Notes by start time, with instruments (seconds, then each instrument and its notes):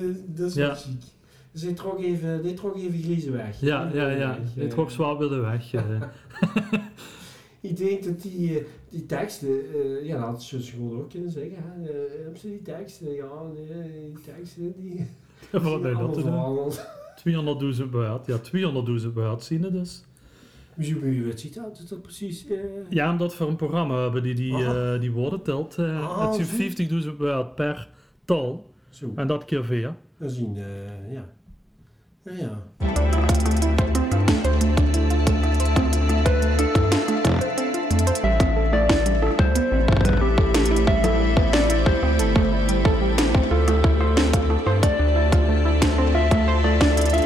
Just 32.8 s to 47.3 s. Already playing: ambient pad A3 C4 E4 G4
32.80 synth arpeggio sound G3, kick, closed hi-hat
32.96 analog synth bass D2, ambient pad D4, synth arpeggio sound D4, closed hi-hat
33.13 synth arpeggio sound E4, cross-stick, closed hi-hat
33.18 ambient pad A4, cross-stick
33.24 cross-stick
33.29 synth arpeggio sound F4, kick, closed hi-hat
33.35 closed hi-hat
33.40 closed hi-hat
33.46 synth arpeggio sound A3, ambient pad E5, cross-stick, closed hi-hat
33.51 closed hi-hat
33.57 closed hi-hat
33.62 synth arpeggio sound E4, closed hi-hat
33.78 synth arpeggio sound C5, kick, closed hi-hat
33.95 synth arpeggio sound C4, cross-stick, closed hi-hat
34.12 analog synth bass G2, synth arpeggio sound F4, cross-stick, closed hi-hat
34.28 synth arpeggio sound A3, kick, snare, closed hi-hat
34.44 analog synth bass D2, synth arpeggio sound C5, closed hi-hat
34.61 synth arpeggio sound A3, closed hi-hat
34.77 synth arpeggio sound D4, kick, closed hi-hat
34.94 synth arpeggio sound E4, closed hi-hat
35.10 synth arpeggio sound F4, closed hi-hat
35.27 synth arpeggio sound A3, kick, closed hi-hat
35.34 ambient pad F5
35.43 synth arpeggio sound E4, cross-stick, closed hi-hat
35.54 closed hi-hat
35.60 synth arpeggio sound C5, closed hi-hat
35.65 closed hi-hat
35.76 synth arpeggio sound C4, kick, cross-stick, closed hi-hat
35.93 synth arpeggio sound F4, closed hi-hat
36.09 synth arpeggio sound A3, cross-stick, closed hi-hat
36.26 soft synth lead B4, synth arpeggio sound C5, kick, closed hi-hat
36.42 synth arpeggio sound A3, closed hi-hat
36.59 synth arpeggio sound D4, soft synth lead A4, cross-stick, closed hi-hat
36.75 analog synth bass G2, synth arpeggio sound E4, kick, cross-stick, closed hi-hat
36.92 synth arpeggio sound F4, snare, closed hi-hat
37.08 synth arpeggio sound A3, cross-stick, closed hi-hat
37.25 synth arpeggio sound E4, kick, closed hi-hat
37.27 kick
37.29 kick
37.32 kick
37.34 kick
37.36 kick
37.39 synth arpeggio sound C5, kick, closed hi-hat
37.58 synth arpeggio sound C4, closed hi-hat
37.74 synth arpeggio sound F4, closed hi-hat
37.91 analog synth bass F2, synth arpeggio sound A3, closed hi-hat
37.99 closed hi-hat
38.07 synth arpeggio sound C5, closed hi-hat
38.15 closed hi-hat
38.23 analog synth bass A1, synth arpeggio sound G3, ambient pad A3, soft synth lead E5
38.40 synth arpeggio sound C4, kick, cross-stick, closed hi-hat
38.56 synth arpeggio sound A4
38.70 synth arpeggio sound A3, ambient pad E4, soft synth lead D5, cross-stick
38.89 synth arpeggio sound E4, kick, snare
39.06 synth arpeggio sound G3, closed hi-hat
39.22 synth arpeggio sound A4, cross-stick
39.27 cross-stick
39.31 ambient pad G4, cross-stick
39.35 cross-stick
39.39 analog synth bass D2, synth arpeggio sound G3, soft synth lead C5, kick, cross-stick
39.43 cross-stick
39.47 ambient pad C5, cross-stick
39.51 cross-stick
39.55 synth arpeggio sound B3, closed hi-hat
39.72 analog synth bass A1, synth arpeggio sound C4
39.88 synth arpeggio sound E4, kick
39.92 kick
39.97 kick
40.01 soft synth lead C5, kick
40.05 synth arpeggio sound G3, soft synth lead B4, kick, closed hi-hat
40.09 kick
40.13 kick
40.17 kick
40.21 synth arpeggio sound C4, soft synth lead G4
40.38 synth arpeggio sound A4, kick
40.54 synth arpeggio sound A3, snare, closed hi-hat
40.65 closed hi-hat
40.71 synth arpeggio sound E4, cross-stick
40.76 closed hi-hat
40.87 synth arpeggio sound G3, soft synth lead E5, kick
41.04 synth arpeggio sound A4, cross-stick, closed hi-hat, low conga
41.20 synth arpeggio sound G3
41.37 synth arpeggio sound B3, kick, cross-stick
41.53 synth arpeggio sound C4, soft synth lead D5, snare
41.70 synth arpeggio sound E4, closed hi-hat
41.86 synth arpeggio sound G3, soft synth lead C5, kick, cross-stick
42.03 analog synth bass D2, synth arpeggio sound C4, cross-stick
42.19 analog synth bass G1, synth arpeggio sound A4, closed hi-hat
42.36 synth arpeggio sound A3, kick, cross-stick
42.52 synth arpeggio sound E4
42.69 synth arpeggio sound G3, closed hi-hat
42.85 analog synth bass A1, synth arpeggio sound A4, kick
43.02 synth arpeggio sound G3
43.18 synth arpeggio sound B3, snare, closed hi-hat
43.35 synth arpeggio sound C4, kick
43.51 analog synth bass D2, ambient pad D4, synth arpeggio sound F4, soft synth lead A4
43.67 synth arpeggio sound A3, cross-stick, closed hi-hat
43.78 ambient pad A4
43.84 synth arpeggio sound E4, kick
44.01 synth arpeggio sound C5, cross-stick
44.17 synth arpeggio sound C4, snare
44.33 synth arpeggio sound F4, kick, closed hi-hat
44.50 synth arpeggio sound A3, ambient pad F4, cross-stick
44.67 analog synth bass G2, synth arpeggio sound C5, cross-stick
44.83 synth arpeggio sound A3, soft synth lead D5, kick, closed hi-hat
44.99 analog synth bass D2, synth arpeggio sound D4
45.06 ambient pad E5
45.16 synth arpeggio sound E4
45.32 synth arpeggio sound F4, kick, closed hi-hat
45.49 synth arpeggio sound A3
45.65 synth arpeggio sound E4
45.82 synth arpeggio sound C5, kick, snare, closed hi-hat
45.98 synth arpeggio sound C4, cross-stick
46.15 synth arpeggio sound F4, soft synth lead E5
46.31 synth arpeggio sound A3, kick, cross-stick, closed hi-hat
46.48 synth arpeggio sound C5
46.64 synth arpeggio sound A3, soft synth lead D5, cross-stick
46.81 synth arpeggio sound D4, kick, snare
46.97 synth arpeggio sound E4, closed hi-hat
47.01 closed hi-hat
47.05 closed hi-hat
47.10 soft synth lead E5, closed hi-hat
47.14 synth arpeggio sound F4, cross-stick, closed hi-hat
47.18 closed hi-hat
47.22 closed hi-hat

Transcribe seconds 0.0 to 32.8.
dat is Ja. Dus hij trok even, hij trok even griezen weg. ja, ja, ja. eh. trok zwaar weer de weg. Ik denk dat die, eh, die teksten, eh, ja, dat had ze gewoon ook kunnen zeggen. Hè. Eh, ze die teksten? Ja, nee, die teksten, die... Wat die nee, dat te doen. allemaal 200.000 waard. Ja, 200.000 waard zien dus. U, wat ziet dat? Dat precies... eh, Ja, omdat we een programma hebben die die, eh, die woorden telt. Ah, het zijn 50.000 waard per tal. Zo, En dat keer vier. we zien, eh, ja. Ja, ja,